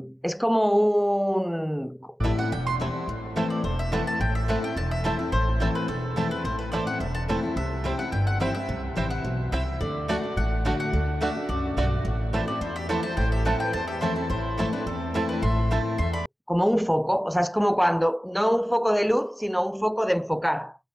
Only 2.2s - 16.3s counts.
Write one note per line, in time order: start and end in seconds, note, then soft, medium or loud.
2.20 2.30 A1 loud
2.20 2.49 A2 loud
2.20 2.38 E3 medium
2.20 2.38 E5 medium
2.24 2.38 G3 medium
2.24 2.31 A3 medium
2.24 2.38 C4 medium
2.24 2.27 E4 medium
2.24 2.38 E4 medium
2.38 2.53 C4 medium
2.38 2.52 E4 medium
2.38 2.52 F#5 loud
2.52 2.87 E1 medium
2.52 3.06 E2 loud
2.52 2.66 G5 loud
2.67 2.75 C6 loud
2.80 3.07 E3 loud
2.80 3.07 G3 medium
2.80 2.87 A3 medium
2.80 3.07 C4 loud
2.80 2.84 E4 medium
2.80 3.08 E4 loud
3.08 3.43 A1 medium
3.08 3.62 A2 medium
3.36 3.63 E3 medium
3.36 3.46 A3 medium
3.36 3.63 A3 medium
3.36 3.43 A3 medium
3.36 3.63 C4 medium
3.36 3.46 E4 medium
3.36 3.39 E4 medium
3.36 3.64 E4 medium
3.36 3.46 C5 medium
3.36 3.46 A5 loud
3.50 3.64 D5 medium
3.64 3.99 E1 medium
3.64 4.18 E2 medium
3.64 3.78 C5 medium
3.79 3.92 E5 medium
3.92 4.19 E3 medium
3.92 4.01 A3 medium
3.92 4.19 A3 medium
3.92 3.99 A3 medium
3.92 4.20 C4 medium
3.92 4.02 E4 medium
3.92 3.95 E4 medium
3.92 4.20 E4 loud
3.92 4.02 C5 medium
3.92 4.07 F#5 medium
3.92 4.02 A5 medium
4.07 4.20 A5 loud
4.20 4.55 A1 loud
4.20 4.74 A2 loud
4.20 4.35 G5 medium
4.35 4.48 E5 medium
4.48 4.62 E3 medium
4.48 4.58 A3 medium
4.48 4.63 A3 medium
4.48 4.56 A3 medium
4.48 4.63 C4 medium
4.48 4.58 E4 medium
4.48 4.61 E4 loud
4.48 4.52 E4 medium
4.48 4.58 C5 medium
4.48 4.63 F#5 medium
4.48 4.58 A5 medium
4.63 4.77 C4 soft
4.63 4.76 E4 medium
4.63 4.77 G5 medium
4.76 5.11 E1 medium
4.76 5.30 E2 medium
4.76 4.91 A5 loud
4.91 5.04 E5 medium
5.04 5.18 E3 medium
5.04 5.14 A3 medium
5.04 5.19 A3 medium
5.04 5.12 A3 medium
5.04 5.19 C4 medium
5.04 5.14 E4 medium
5.04 5.17 E4 medium
5.04 5.08 E4 medium
5.04 5.14 C5 loud
5.04 5.19 C5 medium
5.04 5.14 A5 medium
5.18 5.33 C4 medium
5.18 5.32 E4 medium
5.18 5.32 A4 medium
5.32 5.67 A1 medium
5.32 5.86 A2 medium
5.32 5.72 C5 loud
5.60 5.87 E3 medium
5.60 5.70 A3 medium
5.60 5.87 A3 medium
5.60 5.68 A3 medium
5.60 5.88 C4 medium
5.60 5.70 E4 medium
5.60 5.88 E4 medium
5.60 5.64 E4 medium
5.60 5.70 C5 medium
5.60 5.70 A5 loud
5.75 5.88 B4 medium
5.88 6.23 E1 medium
5.88 6.42 E2 loud
5.88 6.28 A4 medium
6.16 6.30 E3 medium
6.16 6.26 A3 medium
6.16 6.31 A3 medium
6.16 6.24 A3 medium
6.16 6.31 C4 medium
6.16 6.26 E4 medium
6.16 6.30 E4 medium
6.16 6.20 E4 medium
6.16 6.26 C5 loud
6.16 6.26 A5 loud
6.31 6.45 C4 soft
6.31 6.44 E4 medium
6.31 6.44 B4 medium
6.44 6.79 A1 medium
6.44 6.98 A2 medium
6.44 6.58 C5 medium
6.59 6.71 B4 medium
6.72 6.87 E3 medium
6.72 6.82 A3 medium
6.72 6.87 A3 medium
6.72 6.80 A3 medium
6.72 6.87 C4 medium
6.72 6.82 E4 medium
6.72 6.76 E4 medium
6.72 6.86 E4 medium
6.72 6.83 C5 medium
6.72 6.86 D5 medium
6.72 6.83 A5 medium
6.87 7.01 C4 soft
6.87 7.00 E4 medium
6.87 7.00 F#5 medium
7.00 7.35 E1 medium
7.00 7.54 E2 medium
7.00 7.14 E5 medium
7.15 7.23 A5 loud
7.28 7.43 E3 medium
7.28 7.38 A3 medium
7.28 7.43 A3 medium
7.28 7.36 A3 medium
7.28 7.43 C4 medium
7.28 7.38 E4 medium
7.28 7.32 E4 medium
7.28 7.42 E4 medium
7.28 7.39 C5 loud
7.28 7.39 A5 medium
7.43 7.57 C4 medium
7.43 7.56 E4 medium
7.56 7.91 C2 medium
7.56 8.10 C3 medium
7.56 7.96 E5 medium
7.84 7.98 E3 medium
7.84 7.99 G3 medium
7.84 7.94 C4 medium
7.84 7.99 C4 medium
7.84 7.92 C4 medium
7.84 7.94 E4 medium
7.84 7.88 E4 medium
7.84 7.98 E4 medium
7.84 7.94 C5 medium
7.84 7.94 G5 loud
7.99 8.13 C4 soft
7.99 8.12 E4 medium
7.99 8.12 F#5 medium
8.12 8.47 G1 medium
8.12 8.66 G2 medium
8.12 8.26 G5 medium
8.27 8.40 F#5 medium
8.40 8.54 E3 medium
8.40 8.55 G3 medium
8.40 8.50 C4 medium
8.40 8.55 C4 medium
8.40 8.48 C4 medium
8.40 8.50 E4 loud
8.40 8.44 E4 medium
8.40 8.54 E4 medium
8.40 8.50 C5 medium
8.40 8.53 E5 medium
8.40 8.51 G5 loud
8.54 8.69 C4 soft
8.54 8.68 E4 medium
8.54 8.81 E5 medium
8.68 8.86 C2 loud
8.68 9.22 C3 medium
8.96 9.21 A1 medium
8.96 9.23 E3 medium
8.96 9.23 G3 medium
8.96 9.06 C4 medium
8.96 9.24 C4 medium
8.96 9.04 C4 medium
8.96 9.06 E4 medium
8.96 9.24 E4 loud
8.96 9.00 E4 medium
8.96 9.06 C5 medium
8.96 9.07 G5 medium
9.10 9.50 F#5 medium
9.24 9.48 B1 medium
9.24 9.51 B2 medium
9.52 9.76 C2 medium
9.52 9.80 C3 medium
9.52 9.62 C4 medium
9.52 9.60 C4 medium
9.52 9.62 E4 medium
9.52 9.56 E4 medium
9.52 9.63 C5 medium
9.52 9.79 E5 medium
9.52 9.63 G5 loud
9.81 10.15 D2 loud
9.81 10.07 D3 loud
9.81 10.07 D5 medium
10.08 10.23 D3 medium
10.08 10.18 A3 medium
10.08 10.16 A3 medium
10.08 10.23 A3 medium
10.08 10.16 D4 medium
10.08 10.24 D4 medium
10.08 10.18 F#4 medium
10.08 10.16 F#4 medium
10.08 10.22 F#4 loud
10.08 10.35 D5 medium
10.08 10.19 D5 medium
10.08 10.19 F#5 loud
10.23 10.37 D4 soft
10.23 10.36 F#4 medium
10.36 10.71 A1 medium
10.36 10.91 A2 medium
10.36 10.63 F#5 medium
10.65 10.92 D3 medium
10.65 10.74 A3 loud
10.65 10.72 A3 medium
10.65 10.92 A3 medium
10.65 10.92 D4 medium
10.65 10.72 D4 medium
10.65 10.75 F#4 loud
10.65 10.72 F#4 medium
10.65 10.93 F#4 medium
10.65 10.75 D5 medium
10.65 10.75 F#5 loud
10.80 11.18 F#5 loud
10.93 11.28 D2 medium
10.93 11.19 D3 medium
11.21 11.35 D3 medium
11.21 11.30 A3 medium
11.21 11.35 A3 medium
11.21 11.28 A3 medium
11.21 11.36 D4 medium
11.21 11.28 D4 medium
11.21 11.31 F#4 medium
11.21 11.34 F#4 medium
11.21 11.28 F#4 medium
11.21 11.31 D5 medium
11.21 11.48 E5 medium
11.21 11.31 F#5 medium
11.35 11.49 D4 soft
11.35 11.48 F#4 medium
11.49 11.73 C2 medium
11.49 11.76 F#2 medium
11.49 11.75 F#4 medium
11.49 11.75 D5 medium
11.77 12.01 B1 medium
11.77 12.04 G2 medium
11.77 11.86 A3 medium
11.77 11.84 A3 medium
11.77 11.84 D4 medium
11.77 12.04 F#4 medium
11.77 11.87 F#4 loud
11.77 11.84 F#4 medium
11.77 11.87 D5 loud
11.77 12.04 D5 medium
11.77 11.87 F#5 medium
12.05 12.40 A1 medium
12.05 12.59 A2 medium
12.33 12.47 E3 medium
12.33 12.43 A3 medium
12.33 12.48 A3 medium
12.33 12.40 A3 medium
12.33 12.48 C4 medium
12.33 12.43 E4 medium
12.33 12.36 E4 medium
12.33 12.46 E4 medium
12.33 12.43 C5 medium
12.33 12.43 A5 medium
12.47 12.62 C4 medium
12.47 12.61 E4 medium
12.47 12.61 F#4 medium
12.47 12.61 D5 medium
12.61 12.96 E2 medium
12.61 13.15 E2 medium
12.61 12.75 E4 medium
12.61 12.75 C5 medium
12.76 12.89 G4 medium
12.76 12.89 E5 loud
12.89 13.03 E3 medium
12.89 12.99 A3 medium
12.89 13.04 A3 medium
12.89 12.96 A3 medium
12.89 13.04 C4 medium
12.89 12.99 E4 loud
12.89 12.92 E4 medium
12.89 13.02 E4 medium
12.89 13.03 A4 medium
12.89 12.99 C5 loud
12.89 13.03 F#5 medium
12.89 12.99 A5 loud
13.03 13.18 C4 soft
13.03 13.17 E4 medium
13.03 13.17 C5 medium
13.03 13.16 A5 loud
13.17 13.52 A1 medium
13.17 13.71 A2 medium
13.17 13.31 C5 medium
13.17 13.31 G5 medium
13.32 13.45 G4 medium
13.32 13.45 E5 medium
13.45 13.72 E3 medium
13.45 13.55 A3 medium
13.45 13.73 A3 medium
13.45 13.53 A3 medium
13.45 13.73 C4 medium
13.45 13.55 E4 medium
13.45 13.73 E4 medium
13.45 13.49 E4 medium
13.45 13.60 A4 medium
13.45 13.55 C5 medium
13.45 13.60 F#5 medium
13.45 13.56 A5 loud
13.60 13.73 B4 medium
13.60 13.73 G5 medium
13.73 14.27 E2 loud
13.73 14.09 E2 medium
13.73 13.88 C5 medium
13.73 13.87 A5 loud
13.88 14.01 G4 medium
13.88 14.01 E5 medium
14.01 14.16 E3 medium
14.01 14.11 A3 medium
14.01 14.09 A3 medium
14.01 14.16 A3 medium
14.01 14.17 C4 medium
14.01 14.11 E4 medium
14.01 14.16 E4 medium
14.01 14.05 E4 medium
14.01 14.16 E4 loud
14.01 14.15 C5 medium
14.01 14.12 C5 medium
14.01 14.12 A5 loud
14.16 14.29 C4 medium
14.16 14.31 C4 medium
14.16 14.30 E4 medium
14.16 14.29 A4 medium
14.30 14.65 A1 loud
14.30 14.84 A2 loud
14.30 14.70 E4 medium
14.30 14.70 C5 medium
14.58 14.72 E3 medium
14.58 14.67 A3 medium
14.58 14.73 A3 medium
14.58 14.65 A3 medium
14.58 14.73 C4 medium
14.58 14.68 E4 medium
14.58 14.62 E4 medium
14.58 14.71 E4 medium
14.58 14.68 C5 medium
14.58 14.68 A5 loud
14.73 14.87 C4 soft
14.73 14.85 D4 medium
14.73 14.86 E4 medium
14.73 14.86 B4 medium
14.86 15.21 E2 medium
14.86 15.40 E2 loud
14.86 15.26 C4 medium
14.86 15.26 A4 medium
15.14 15.41 E3 medium
15.14 15.24 A3 medium
15.14 15.42 A3 medium
15.14 15.21 A3 medium
15.14 15.42 C4 medium
15.14 15.24 E4 medium
15.14 15.18 E4 medium
15.14 15.42 E4 loud
15.14 15.24 C5 medium
15.14 15.25 A5 loud
15.29 15.42 D4 medium
15.29 15.42 B4 medium
15.42 15.77 A1 loud
15.42 15.96 A2 loud
15.42 15.69 E5 medium
15.42 15.69 C6 medium
15.71 15.98 E3 medium
15.71 15.80 A3 medium
15.71 15.98 A3 medium
15.71 15.78 A3 medium
15.71 15.98 C4 medium
15.71 15.80 E4 medium
15.71 15.74 E4 medium
15.71 15.99 E4 medium
15.71 15.81 C5 loud
15.71 15.81 A5 loud
15.98 16.26 E2 medium
15.98 16.13 E5 medium
15.98 16.13 C6 medium
16.13 16.26 D5 medium
16.13 16.26 B5 loud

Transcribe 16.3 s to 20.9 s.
como un foco, o sea, es como cuando, no un foco de luz, sino un foco de enfocar,